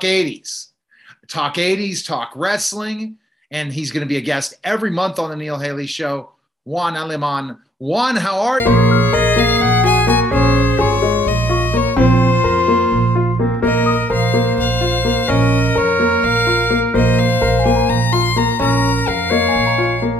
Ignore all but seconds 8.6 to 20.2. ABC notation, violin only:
X:1
M:7/8
L:1/8
Q:1/4=127
K:Bbm
V:1 name="Violin"
d2 e f g a a | c2 d2 e2 d | c4- c z2 | e2 f2 f3 |
e2 d2 f2 z | e f2 a b c' b | b2 f4 z |]